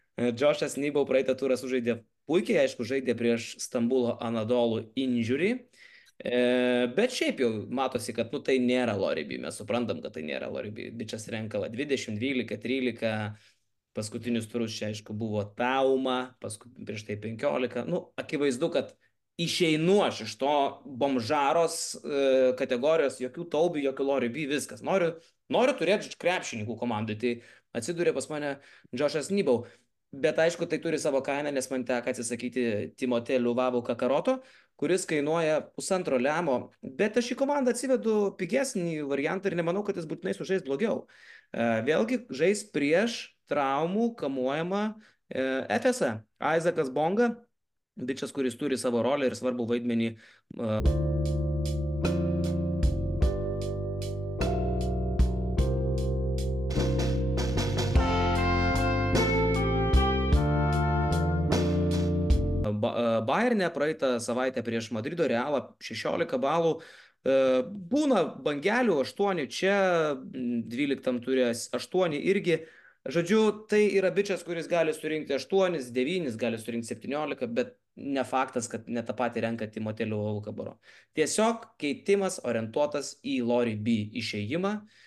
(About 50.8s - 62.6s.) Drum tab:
CC |------------|------------|------------|x-----------|
HH |x-x-x-x-x-x-|x-x-x-x-x-x-|x-x-x-------|--x-x-x-x-x-|
SD |------r-r---|------r-----|------oo-ooo|------o-----|
BD |o---------o-|o---------o-|o-----------|o---------o-|

CC |------------|
HH |x-x-x-x-x-x-|
SD |------o-o---|
BD |o---------o-|